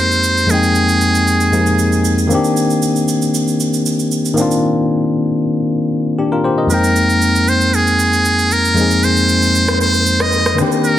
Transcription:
0.00 0.44 F2 medium
0.00 0.45 G#3 medium
0.00 0.45 A#3 medium
0.00 0.46 C4 medium
0.00 0.47 D#4 medium
0.00 0.48 G4 medium
0.00 0.52 C5 loud
0.12 shaker soft
0.24 shaker medium
0.37 shaker medium
0.46 1.49 F2 medium
0.46 1.50 G#3 medium
0.46 1.51 A#3 medium
0.46 shaker medium
0.50 1.52 C4 medium
0.50 1.52 D#4 medium
0.50 2.31 G#4 medium
0.50 1.53 G5 medium
0.63 shaker medium
0.75 shaker medium
0.89 shaker medium
1.01 shaker medium
1.15 shaker medium
1.27 shaker medium
1.41 shaker soft
1.51 2.30 F2 medium
1.51 2.30 G#3 soft
1.51 2.28 A#3 medium
1.51 2.30 C4 medium
1.51 2.31 D#4 soft
1.51 1.61 G4 soft
1.51 shaker medium
1.61 2.35 G#4 medium
1.67 shaker medium
1.79 shaker medium
1.92 shaker medium
2.05 shaker medium
2.18 shaker medium
2.27 4.32 D#3 medium
2.27 4.33 A#3 medium
2.27 4.34 C4 medium
2.27 shaker medium
2.33 4.35 D4 medium
2.33 4.36 G4 medium
2.44 shaker medium
2.57 shaker medium
2.70 shaker medium
2.82 shaker medium
2.96 shaker medium
3.08 shaker medium
3.22 shaker medium
3.35 shaker medium
3.48 shaker soft
3.60 shaker medium
3.74 shaker medium
3.86 shaker medium
3.99 shaker medium
4.12 shaker medium
4.25 shaker medium
4.34 6.39 D#3 medium
4.34 6.40 A#3 medium
4.34 6.41 C4 medium
4.34 shaker medium
4.40 6.16 D4 medium
4.40 6.17 F4 medium
4.51 shaker medium
6.19 6.32 D4 medium
6.19 6.31 G4 medium
6.32 6.44 F4 medium
6.32 6.44 A#4 medium
6.44 6.58 G4 medium
6.44 6.57 C5 medium
6.58 6.83 A#4 medium
6.58 6.83 D#5 medium
6.67 8.71 F2 medium
6.67 8.72 G#3 medium
6.67 8.73 A#3 medium
6.67 shaker medium
6.71 8.74 C4 medium
6.71 8.74 D#4 medium
6.71 7.50 A#4 medium
6.71 8.75 G5 medium
6.84 shaker medium
6.96 shaker medium
7.10 shaker medium
7.22 shaker medium
7.36 shaker medium
7.48 7.76 C5 medium
7.48 shaker medium
7.61 shaker medium
7.74 8.54 G#4 medium
7.74 shaker medium
7.87 shaker medium
8.00 shaker medium
8.13 shaker soft
8.25 shaker medium
8.39 shaker medium
8.51 9.05 A#4 loud
8.51 shaker medium
8.65 shaker medium
8.74 10.53 F2 medium
8.74 10.54 G#3 medium
8.74 10.54 A#3 medium
8.74 shaker medium
8.78 10.55 C4 medium
8.78 10.56 D#4 medium
8.78 10.57 G#4 medium
8.91 shaker medium
9.03 9.81 C5 loud
9.03 shaker medium
9.17 shaker soft
9.29 shaker medium
9.43 shaker medium
9.55 shaker medium
9.68 cross-stick medium
9.68 shaker soft
9.81 10.23 C5 loud
9.81 shaker medium
9.94 shaker medium
10.07 shaker medium
10.20 10.59 D#5 loud
10.20 cross-stick medium
10.20 shaker medium
10.32 shaker medium
10.46 cross-stick loud
10.46 shaker medium
10.55 10.63 D3 medium
10.55 10.98 A#3 medium
10.55 10.98 C4 medium
10.55 cross-stick medium
10.55 shaker medium
10.60 10.98 D#3 medium
10.60 10.98 D4 medium
10.60 10.98 G4 medium
10.72 shaker medium
10.84 10.98 A#4 loud
10.84 shaker medium

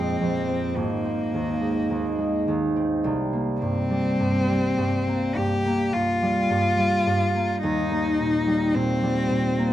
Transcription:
0.00 0.80 A#1 soft
0.00 0.19 F2 soft
0.00 1.60 G#3 soft
0.00 0.47 C4 soft
0.00 0.78 C4 soft
0.20 0.81 F2 soft
0.48 1.04 C4 soft
0.76 3.09 G#1 soft
0.76 2.47 A#3 soft
1.05 2.75 C4 soft
1.34 1.89 D#2 soft
1.61 2.17 G#3 soft
1.90 2.47 D#2 soft
2.18 3.10 G#3 soft
2.48 3.10 D#2 soft
2.76 6.66 C4 soft
3.04 6.94 C2 soft
3.33 5.06 A#3 soft
3.61 4.18 G2 soft
3.61 5.38 C4 medium
3.90 4.48 G3 soft
4.20 4.76 G2 soft
4.49 6.21 G3 soft
4.77 5.36 G2 soft
5.08 5.65 A#3 soft
5.36 5.93 G2 soft
5.36 5.95 G4 soft
5.66 7.33 A#3 soft
5.93 6.49 G2 soft
5.93 7.62 F4 medium
6.22 6.77 G3 soft
6.50 7.05 G2 soft
6.78 8.46 G3 soft
7.06 7.67 G2 soft
7.34 7.90 A#3 soft
7.63 9.73 D#2 soft
7.63 8.76 D#4 soft
7.91 9.57 A#3 soft
8.20 8.74 A#2 soft
8.47 9.02 G3 soft
8.75 9.29 A#2 soft
8.75 9.73 C4 medium
9.03 9.73 G3 soft
9.30 9.73 A#2 soft
9.58 9.73 A#3 soft

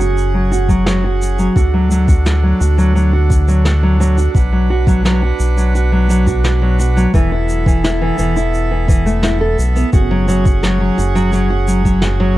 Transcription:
0.00 1.49 F#1 medium
0.00 1.53 C#4 medium
0.00 0.32 F#4 medium
0.00 1.53 G#4 medium
0.00 4.31 F#5 medium
0.00 shaker medium
0.18 shaker soft
0.34 0.50 F#3 medium
0.51 0.67 F#4 medium
0.51 shaker medium
0.69 0.85 F#3 medium
0.69 kick medium
0.69 shaker soft
0.86 1.02 F#3 medium
0.86 snare medium
0.86 shaker soft
1.04 1.37 F#4 medium
1.22 shaker medium
1.39 1.54 F#3 medium
1.39 shaker soft
1.56 2.54 D2 medium
1.56 7.10 D4 medium
1.56 1.72 F#4 medium
1.56 4.32 A4 medium
1.56 kick loud
1.56 shaker soft
1.74 1.89 F#3 medium
1.91 2.07 F#3 medium
1.91 shaker medium
2.08 2.42 F#4 medium
2.08 kick loud
2.08 shaker medium
2.26 snare medium
2.26 shaker soft
2.43 2.59 F#3 medium
2.61 4.28 D2 loud
2.61 2.76 F#4 medium
2.61 shaker medium
2.78 2.94 F#3 medium
2.78 shaker soft
2.95 3.11 F#3 medium
2.95 shaker soft
3.13 3.46 F#4 medium
3.30 kick loud
3.30 shaker medium
3.48 3.64 F#3 medium
3.48 shaker medium
3.65 3.81 F#4 medium
3.65 snare medium
3.65 shaker soft
3.83 3.98 F#3 medium
4.00 4.16 F#3 medium
4.00 shaker medium
4.18 4.35 F#4 medium
4.18 shaker medium
4.35 5.33 B1 medium
4.35 7.11 B4 medium
4.35 7.11 F#5 medium
4.35 kick loud
4.35 shaker soft
4.52 4.68 F#3 medium
4.70 4.86 F#4 medium
4.87 5.03 F#3 loud
4.87 kick loud
4.87 shaker medium
5.05 5.21 F#3 medium
5.05 snare medium
5.05 shaker soft
5.23 5.56 F#4 medium
5.39 7.07 B1 medium
5.39 shaker medium
5.57 5.73 F#3 medium
5.57 shaker medium
5.75 5.90 F#4 medium
5.75 shaker medium
5.92 6.08 F#3 medium
6.10 6.25 F#3 medium
6.10 shaker medium
6.27 6.60 F#4 medium
6.27 kick medium
6.27 shaker medium
6.44 snare medium
6.44 shaker soft
6.62 6.78 F#3 medium
6.79 6.95 F#4 medium
6.79 shaker medium
6.97 7.12 F#3 medium
6.97 shaker soft
7.14 8.12 E1 medium
7.14 7.30 E3 loud
7.14 9.91 B3 medium
7.14 9.91 A4 medium
7.14 9.90 E5 medium
7.14 kick loud
7.14 shaker soft
7.32 7.65 E4 medium
7.49 shaker medium
7.66 7.82 E3 medium
7.66 kick loud
7.66 shaker medium
7.84 8.00 E4 medium
7.84 snare medium
7.84 shaker soft
8.02 8.17 E3 medium
8.18 9.58 E1 loud
8.18 8.34 E3 medium
8.18 shaker medium
8.36 8.69 E4 medium
8.36 shaker medium
8.54 shaker soft
8.71 8.87 E3 medium
8.88 9.04 E3 medium
8.88 kick loud
8.88 shaker medium
9.06 9.22 A3 medium
9.06 shaker soft
9.23 9.39 E4 medium
9.23 snare medium
9.23 shaker soft
9.41 9.57 A4 medium
9.58 9.85 B1 medium
9.58 shaker medium
9.76 9.92 B3 medium
9.76 shaker soft
9.93 10.91 F#1 medium
9.93 12.37 C#4 medium
9.93 10.09 F#4 medium
9.93 12.37 G#4 medium
9.93 12.37 F#5 medium
9.93 kick loud
9.93 shaker medium
10.11 10.26 F#3 medium
10.28 10.44 F#3 medium
10.28 shaker medium
10.45 10.61 F#4 medium
10.45 kick loud
10.45 shaker medium
10.63 10.79 F#3 medium
10.63 snare medium
10.63 shaker soft
10.80 10.96 F#3 medium
10.98 12.37 F#1 medium
10.98 11.13 F#4 medium
10.98 shaker medium
11.15 11.31 F#3 medium
11.15 shaker soft
11.33 11.48 F#3 loud
11.33 shaker soft
11.50 11.66 F#4 medium
11.68 11.83 F#3 medium
11.68 shaker medium
11.85 12.01 F#3 medium
11.85 kick soft
11.85 shaker medium
12.02 12.18 F#4 medium
12.02 snare medium
12.02 shaker soft
12.20 12.36 F#3 medium

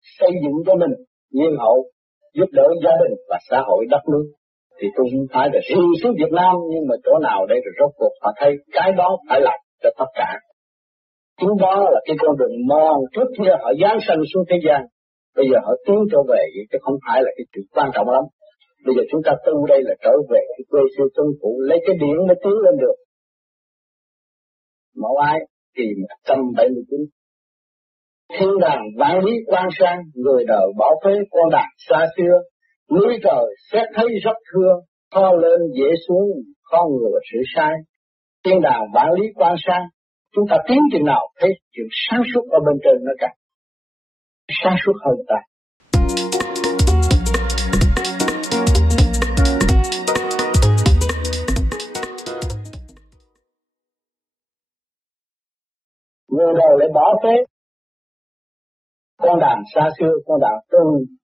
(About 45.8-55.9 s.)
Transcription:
45.94 46.06 D#1 loud
45.94 46.26 F#3 loud
45.94 51.52 F#3 medium
45.94 46.26 C#4 loud
45.94 49.65 C#4 medium
45.94 46.26 F4 medium
45.94 46.26 F4 loud
45.94 46.26 A#4 loud
45.94 49.65 F5 medium
45.94 53.40 A#5 medium
45.94 kick loud
45.94 closed hi-hat medium
45.94 cabasa medium
46.09 cabasa soft
46.17 open hi-hat loud
46.32 46.62 C#4 medium
46.32 46.62 F4 medium
46.32 46.62 F#4 medium
46.32 46.62 A#4 medium
46.32 closed hi-hat medium
46.32 cabasa medium
46.40 46.73 F4 medium
46.40 cross-stick loud
46.40 cabasa medium
46.56 closed hi-hat soft
46.56 cabasa soft
46.64 46.79 C#4 medium
46.64 46.79 F4 medium
46.64 46.79 F#4 medium
46.64 46.79 A#4 medium
46.64 cross-stick medium
46.64 open hi-hat medium
46.79 kick medium
46.79 closed hi-hat medium
46.79 cabasa medium
46.87 47.08 D#2 medium
46.87 47.10 F#4 medium
46.87 closed hi-hat medium
46.87 cabasa soft
47.03 cabasa soft
47.11 47.68 A#1 loud
47.11 kick loud
47.11 open hi-hat loud
47.26 47.49 A#4 medium
47.26 cabasa medium
47.34 cross-stick loud
47.34 cabasa medium
47.50 closed hi-hat medium
47.50 cabasa soft
47.58 open hi-hat loud
47.73 47.79 D#1 medium
47.73 cross-stick medium
47.73 closed hi-hat soft
47.73 cabasa medium
47.81 47.93 D#1 loud
47.81 kick loud
47.81 closed hi-hat medium
47.81 cabasa medium
47.97 48.09 F#4 medium
47.97 cross-stick medium
47.97 cabasa soft
48.05 open hi-hat loud
48.20 48.28 C#4 medium
48.20 48.42 D#4 loud
48.20 48.28 F4 medium
48.20 48.28 F#4 medium
48.20 48.28 A#4 medium
48.20 closed hi-hat medium
48.20 cabasa medium
48.28 cross-stick loud
48.28 cabasa medium
48.43 closed hi-hat soft
48.43 cabasa soft
48.51 48.74 A#3 medium
48.51 48.71 C#4 medium
48.51 48.71 F4 medium
48.51 48.71 F#4 medium
48.51 48.71 A#4 loud
48.51 open hi-hat medium
48.67 kick medium
48.67 closed hi-hat medium
48.67 cabasa medium
48.75 48.95 D#2 medium
48.75 closed hi-hat medium
48.75 cabasa medium
48.90 49.62 A#3 loud
48.90 cabasa soft
48.98 49.56 A#1 loud
48.98 kick loud
48.98 open hi-hat loud
49.14 cabasa medium
49.22 cross-stick loud
49.22 cabasa soft
49.37 49.68 C#4 medium
49.37 49.68 F4 medium
49.37 49.68 F#4 medium
49.37 49.68 A#4 loud
49.37 kick medium
49.37 closed hi-hat medium
49.37 cabasa soft
49.45 open hi-hat loud
49.61 49.67 D#1 medium
49.61 cross-stick medium
49.61 closed hi-hat soft
49.61 cabasa medium
49.68 49.81 G#1 loud
49.68 53.40 B3 medium
49.68 53.40 D#4 medium
49.68 50.01 F#4 loud
49.68 kick loud
49.68 closed hi-hat medium
49.68 cabasa medium
49.84 cabasa soft
49.92 open hi-hat loud
50.08 50.37 F#4 medium
50.08 50.37 A#4 medium
50.08 50.37 B4 medium
50.08 50.37 D#5 medium
50.08 closed hi-hat medium
50.08 cabasa medium
50.15 50.48 F#4 loud
50.15 cross-stick loud
50.15 cabasa medium
50.31 closed hi-hat soft
50.31 cabasa soft
50.39 50.54 F#4 medium
50.39 50.54 A#4 medium
50.39 50.54 B4 medium
50.39 50.54 D#5 medium
50.39 cross-stick medium
50.39 open hi-hat medium
50.54 kick medium
50.54 closed hi-hat medium
50.54 cabasa medium
50.62 50.83 G#2 medium
50.62 50.85 G#4 medium
50.62 closed hi-hat medium
50.62 cabasa medium
50.78 cabasa soft
50.86 51.43 D#2 loud
50.86 kick loud
50.86 open hi-hat loud
51.01 51.24 B4 loud
51.01 cabasa medium
51.09 cross-stick loud
51.09 cabasa medium
51.25 closed hi-hat medium
51.25 cabasa soft
51.33 open hi-hat medium
51.48 51.55 G#1 medium
51.48 cross-stick medium
51.48 closed hi-hat soft
51.48 cabasa medium
51.56 51.68 G#1 loud
51.56 53.42 G#4 medium
51.56 kick loud
51.56 closed hi-hat medium
51.56 cabasa medium
51.72 51.84 G#4 medium
51.72 cross-stick medium
51.72 cabasa soft
51.80 open hi-hat loud
51.95 52.17 F#4 loud
51.95 52.03 F#4 medium
51.95 52.03 A#4 medium
51.95 52.03 B4 medium
51.95 52.03 D#5 medium
51.95 closed hi-hat medium
51.95 cabasa medium
52.03 cross-stick loud
52.03 cabasa medium
52.18 closed hi-hat soft
52.18 cabasa soft
52.26 52.49 F4 loud
52.26 52.46 F#4 medium
52.26 52.46 A#4 medium
52.26 52.46 B4 medium
52.26 52.46 D#5 medium
52.26 open hi-hat medium
52.42 kick medium
52.42 closed hi-hat medium
52.42 cabasa medium
52.50 52.70 G#2 medium
52.50 closed hi-hat medium
52.50 cabasa medium
52.65 53.37 D#4 loud
52.65 cabasa soft
52.73 52.86 B1 loud
52.73 kick loud
52.73 open hi-hat loud
52.89 53.41 G#1 medium
52.89 cabasa medium
52.97 cross-stick loud
52.97 cabasa medium
53.12 53.43 F#4 medium
53.12 53.43 A#4 medium
53.12 53.43 B4 medium
53.12 53.43 D#5 medium
53.12 kick medium
53.12 closed hi-hat medium
53.12 cabasa soft
53.20 open hi-hat medium
53.36 cross-stick medium
53.36 closed hi-hat soft
53.36 cabasa medium

